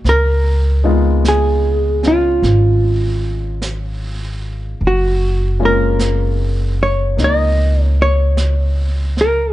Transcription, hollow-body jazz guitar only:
0.09 1.22 A#4 medium
1.28 2.07 G#4 medium
2.08 3.60 F4 medium
4.87 5.65 F#4 medium
5.65 6.82 A#4 medium
6.83 7.22 C#5 medium
7.24 7.84 D#5 medium
7.84 8.02 C#5 medium
8.02 9.22 C#5 medium
9.21 9.53 A#4 medium

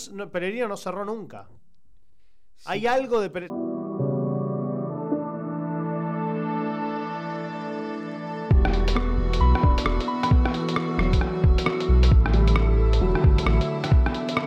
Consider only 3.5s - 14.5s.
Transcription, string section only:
3.50 8.47 E3 medium
3.50 4.86 G3 medium
3.50 4.86 B3 medium
3.50 4.86 F#4 medium
4.90 8.47 A3 medium
4.90 8.47 D4 medium
4.90 8.47 A4 medium
8.52 14.46 E3 medium
8.52 12.09 B3 medium
8.52 12.08 F#4 medium
12.11 14.46 D3 medium
12.11 13.90 A3 medium
12.11 14.46 E4 medium
13.91 14.46 B3 medium

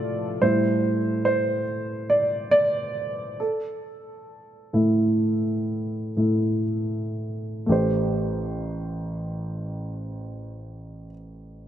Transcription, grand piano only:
0.00 0.42 A2 soft
0.00 0.43 A3 soft
0.00 0.44 C4 soft
0.00 0.44 D5 medium
0.42 1.64 A2 soft
0.42 1.64 G3 soft
0.42 1.64 E4 soft
0.42 1.24 C5 medium
1.25 2.12 C5 medium
2.10 2.50 D5 medium
2.51 3.41 D5 medium
3.40 6.62 A4 medium
4.73 6.12 A2 soft
4.73 6.12 A3 soft
4.73 6.12 E4 soft
6.17 6.62 A2 soft
6.17 6.63 A3 soft
6.17 6.63 E4 soft
7.66 11.09 A1 medium
7.66 11.06 A3 medium
7.66 11.09 G4 soft
7.72 11.12 C5 medium

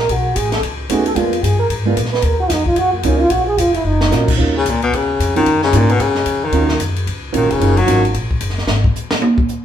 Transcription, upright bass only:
0.09 0.35 B1 medium
0.36 0.62 A1 medium
0.63 0.89 C#2 medium
0.89 1.15 D#2 medium
1.16 1.42 F2 medium
1.43 1.69 G2 medium
1.69 1.96 G#2 medium
1.97 2.22 A#2 loud
2.22 2.49 D#2 medium
2.49 2.75 F2 loud
2.76 3.03 F#2 medium
3.04 3.30 C#2 loud
3.30 3.57 A#1 medium
3.58 3.84 F1 medium
3.84 4.10 F#1 medium
4.11 4.37 A#1 loud
4.39 4.65 D#2 medium
4.65 4.91 C#2 medium
4.93 5.19 D#2 medium
5.19 5.45 F2 medium
5.46 5.72 F#2 medium
5.73 5.99 G#2 medium
5.99 6.25 F#2 medium
6.26 6.51 F2 medium
6.52 6.79 D#2 medium
6.79 7.06 F#2 medium
7.07 7.33 C#2 medium
7.34 7.44 A#1 loud
7.42 7.50 F#1 medium
7.51 7.60 D#1 medium
7.60 7.87 F#1 medium
7.87 8.14 G#1 loud
8.14 8.40 A#1 medium
8.40 8.66 F#1 medium
8.67 8.83 G#1 medium

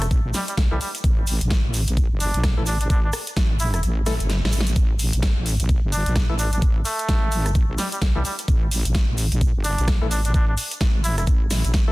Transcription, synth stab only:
0.71 0.76 E3 medium
0.71 0.76 A3 medium
0.71 0.76 E4 medium
0.71 0.76 A4 medium
2.57 2.63 E3 medium
2.57 2.63 A3 medium
2.57 2.63 E4 medium
2.57 2.63 A4 medium
4.06 4.14 E3 medium
4.06 4.14 A3 medium
4.06 4.14 E4 medium
4.06 4.14 A4 loud
6.29 6.35 E3 medium
6.29 6.35 A3 medium
6.29 6.35 E4 medium
6.29 6.35 A4 medium
8.16 8.21 E3 medium
8.16 8.21 A3 medium
8.16 8.21 E4 medium
8.16 8.21 A4 medium
10.02 10.07 E3 medium
10.02 10.07 A3 medium
10.02 10.07 E4 medium
10.02 10.07 A4 medium
11.88 11.91 E3 medium
11.88 11.91 A3 medium
11.88 11.91 E4 medium
11.88 11.91 A4 medium

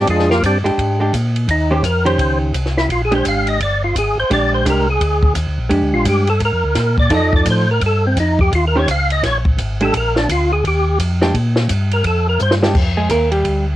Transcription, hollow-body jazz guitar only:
0.64 0.97 G#3 medium
0.64 0.98 D4 medium
0.64 0.98 G4 medium
1.00 1.11 G#3 medium
1.00 1.12 D4 medium
1.00 1.12 G4 medium
1.71 1.82 D#3 medium
1.71 1.82 C#4 medium
1.71 1.83 G4 medium
1.71 1.83 C5 medium
2.05 2.51 D#3 medium
2.05 2.51 C#4 medium
2.05 2.51 G4 medium
2.05 2.52 C5 medium
3.11 3.57 G#3 medium
3.11 3.57 D4 medium
3.11 3.57 G4 medium
4.30 4.64 G#3 medium
4.30 4.64 D4 medium
4.30 4.65 G4 medium
4.65 4.85 G#3 medium
4.65 4.85 D4 medium
4.65 4.86 G4 medium
5.69 6.23 G#3 medium
5.69 6.23 D4 medium
5.69 6.24 G4 medium
7.10 7.64 F3 medium
7.10 7.64 D#4 medium
7.10 7.65 A4 medium
7.10 7.65 D5 medium
8.75 8.87 D#3 medium
8.75 8.87 C#4 medium
8.75 8.87 G4 medium
8.75 8.88 C5 medium
9.81 9.92 G#3 medium
9.81 9.93 D4 medium
9.81 9.93 G4 medium
11.21 11.33 G#3 medium
11.21 11.33 D4 medium
11.21 11.34 G4 medium
12.63 12.74 G#3 medium
12.63 12.74 D4 medium
12.63 12.75 G4 medium
12.97 13.10 G#3 medium
12.97 13.10 G#4 medium
13.11 13.31 A#3 medium
13.11 13.32 A#4 medium
13.32 13.65 G3 medium
13.32 13.65 G4 medium

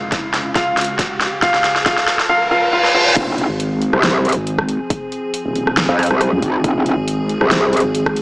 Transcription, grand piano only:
0.00 0.47 F4 medium
0.00 0.47 F5 medium
0.56 1.34 F4 medium
0.56 1.34 F5 medium
1.42 1.84 F4 medium
1.42 1.84 F5 loud
1.86 2.28 F4 medium
1.86 2.28 F5 loud
2.29 2.50 F4 medium
2.29 2.50 F5 loud
2.51 2.71 F4 medium
2.51 2.71 F5 loud
2.73 2.93 F4 medium
2.73 2.93 F5 loud
2.95 3.15 F4 medium
2.95 3.15 F5 loud

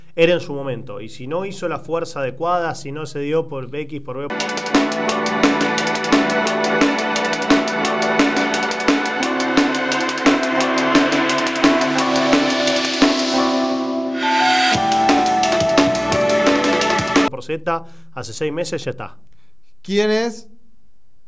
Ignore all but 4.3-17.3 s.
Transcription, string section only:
4.30 9.19 E3 medium
4.30 9.19 G3 medium
4.30 9.19 D4 medium
4.30 13.33 A4 medium
4.30 9.19 B4 medium
4.30 13.33 F#5 medium
9.22 13.32 D3 medium
9.22 13.32 E4 medium
9.22 11.96 C5 medium
11.98 13.35 D5 medium
14.74 17.28 G3 medium
14.74 17.28 D4 medium
14.74 17.28 A4 medium
14.74 17.28 E5 medium

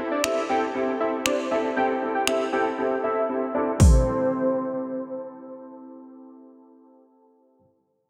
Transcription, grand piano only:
0.00 0.13 C4 medium
0.00 0.13 E4 medium
0.00 0.13 G4 medium
0.00 0.14 C5 medium
0.24 0.39 C4 medium
0.24 0.39 E4 medium
0.24 0.39 G4 medium
0.24 0.39 A4 medium
0.49 0.64 C4 medium
0.49 0.64 E4 medium
0.49 0.64 G4 medium
0.49 0.64 A4 loud
0.75 0.90 C4 medium
0.75 0.90 E4 medium
0.75 0.90 G4 medium
0.75 0.90 A4 medium
1.00 1.15 C4 medium
1.00 1.15 E4 medium
1.00 1.15 G4 medium
1.00 1.15 A4 medium
1.25 1.40 C4 medium
1.25 1.40 E4 medium
1.25 1.41 G4 medium
1.25 1.41 C5 medium
1.51 1.66 C4 medium
1.51 1.66 E4 medium
1.51 1.66 G4 medium
1.51 1.66 A4 loud
1.76 1.91 C4 medium
1.76 1.91 E4 medium
1.76 1.91 G4 medium
1.76 1.92 A4 loud
2.02 2.17 C4 medium
2.02 2.17 E4 medium
2.02 2.17 G4 medium
2.02 2.17 A4 medium
2.27 2.42 C4 medium
2.27 2.42 E4 medium
2.27 2.42 G4 medium
2.27 2.42 A4 medium
2.53 2.68 C4 medium
2.53 2.68 E4 medium
2.53 2.68 G4 medium
2.53 2.68 A4 loud
2.78 2.93 C4 medium
2.78 2.93 E4 medium
2.78 2.93 G4 medium
2.78 2.93 A4 medium
3.03 3.18 C4 medium
3.03 3.19 E4 medium
3.03 3.19 G4 medium
3.03 3.19 A4 medium
3.29 3.44 C4 medium
3.29 3.44 E4 medium
3.29 3.44 G4 medium
3.29 3.44 A4 medium
3.54 3.69 C4 medium
3.54 3.69 E4 medium
3.54 3.69 G4 medium
3.54 3.69 A4 loud
3.78 7.55 C4 medium
3.78 7.56 E4 medium
3.78 7.58 G4 medium
3.82 7.59 A4 medium

